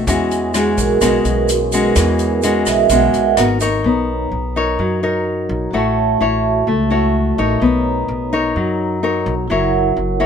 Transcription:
Already playing: F#4
0.06 E2 E3 G#3 C#4 F#4, kick, closed hi-hat, shaker
0.31 closed hi-hat, shaker
0.54 G#3 C#4 F#4 G#4, cross-stick, closed hi-hat, shaker
0.78 B1 A#4, kick, closed hi-hat, shaker
1.01 B1 B2 G#3 C#4 F#4 B4, kick, cross-stick, closed hi-hat, shaker
1.25 B1, closed hi-hat, shaker
1.49 closed hi-hat, shaker
1.72 G#3 C#4 F#4, closed hi-hat, shaker
1.96 E2 E3, kick, cross-stick, closed hi-hat, shaker
2.19 closed hi-hat, shaker
2.42 G#3 C#4 F#4 D#5, closed hi-hat, shaker
2.66 B1 E5, cross-stick, closed hi-hat, shaker
2.89 B1 B2 G#3 C#4 F#4 F#5, kick, closed hi-hat, shaker
3.14 B1, closed hi-hat, shaker
3.36 G#1 B2 A#3 B3 F#4 A#4, cross-stick, closed hi-hat
3.60 D#4 A#4 C#5, closed hi-hat, shaker
3.83 B1 B3 D#4 C#5
3.88 A#5
4.32 B1
4.56 D#4 A#4 C#5
4.79 F#2 F#3
5.03 D#4 A#4 C#5
5.49 B1
5.71 A1 A3 E4 F#4 C#5 E5
5.77 A5
6.21 A1 E4 F#4 C#5
6.67 C#2 A3
6.90 E4 F#4 C#5
7.38 A1 D#4 A#4 C#5
7.60 B1 B3 D#4 C#5
7.66 A#5
8.08 B1
8.33 D#4 A#4 C#5
8.56 F#2 F#3
9.03 D#4 A#4 C#5
9.26 B1
9.48 F#1 F#3 E4 A#4 C#5
9.53 F#5
9.97 F#1
10.20 E4 A#4 C#5

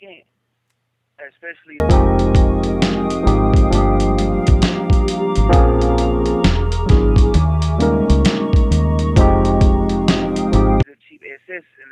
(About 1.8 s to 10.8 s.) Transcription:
Already playing: D#2 D#3 G#3 A#3 C#4 G#4 A#4 D#5 F5
1.89 F1 F3 G#3 C4 D#4 F5 G5 D#6, kick, closed hi-hat
1.93 G4
2.19 closed hi-hat
2.35 kick, closed hi-hat
2.63 closed hi-hat
2.82 snare, closed hi-hat
3.10 closed hi-hat
3.23 G#1 F3 G#3 C4 D#4
3.27 G4, closed hi-hat
3.54 kick, closed hi-hat
3.70 G1 F3 G3 A#3 D4 G4 A#5 D6, closed hi-hat
3.75 G4
4.00 closed hi-hat
4.19 closed hi-hat
4.47 G#1, kick, closed hi-hat
4.62 snare, closed hi-hat
4.90 kick, closed hi-hat
5.08 closed hi-hat
5.36 G#1, closed hi-hat
5.49 A#1 F3 A#3 C4 C#4, kick
5.53 G#4, closed hi-hat
5.81 closed hi-hat
5.98 closed hi-hat
6.26 closed hi-hat
6.44 E1, snare, closed hi-hat
6.72 closed hi-hat
6.86 G#1 F#3 B3 D4 E4, kick, snare, closed hi-hat
6.90 G#4
7.16 kick, closed hi-hat
7.34 D#2 G#3 D#5 A#5 C#6, closed hi-hat
7.62 closed hi-hat
7.78 G3 A#3 C#4 D#4, closed hi-hat
7.82 G#3 A#4
8.10 C#2, closed hi-hat
8.25 snare, closed hi-hat
8.53 kick, closed hi-hat
8.71 D#2, closed hi-hat
8.99 closed hi-hat
9.16 F1 F3 G#3 C4 D#4 F5 G5 D#6, kick, closed hi-hat
9.21 G4
9.45 closed hi-hat
9.61 kick, closed hi-hat
9.89 closed hi-hat
10.08 snare, closed hi-hat
10.36 closed hi-hat
10.51 G#1 F3 G#3 C4 D#4, closed hi-hat
10.55 G4

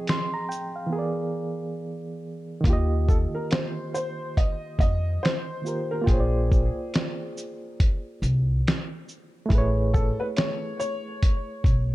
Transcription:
Already playing: F3 C4 G#4 D#5 G5 C#6
0.07 C6, snare, closed hi-hat
0.34 A#5
0.49 G5, shaker
0.76 F5
0.86 E3 B3
0.93 G#4 A#4
0.99 D5
2.61 D#2 D#3 A#3, kick
2.65 F4, closed hi-hat
2.70 G4 D#5
3.09 A4, kick, shaker
3.35 A#4
3.51 C5, snare, closed hi-hat
3.94 C5, shaker
4.37 D#5, kick, closed hi-hat
4.79 F2 D#5, kick, closed hi-hat, shaker
5.23 C5, snare, closed hi-hat
5.62 D#3 A#3 F4
5.66 G4 A#4, shaker
5.91 A#4
6.01 A#3 F4
6.06 A#1 G#4 G5, kick, closed hi-hat
6.11 C5 C#5
6.20 D5
6.52 kick, shaker
6.94 snare, closed hi-hat
7.37 shaker
7.80 kick, closed hi-hat
8.22 C2, closed hi-hat, shaker
8.68 snare, closed hi-hat
9.09 shaker
9.46 A3 E4
9.50 A1 G#4, kick, closed hi-hat
9.55 B4 C#5
9.94 A4, kick, shaker
10.20 B4
10.37 C#5, snare, closed hi-hat
10.80 C#5, shaker
11.23 kick, closed hi-hat
11.64 B1, kick, closed hi-hat, shaker

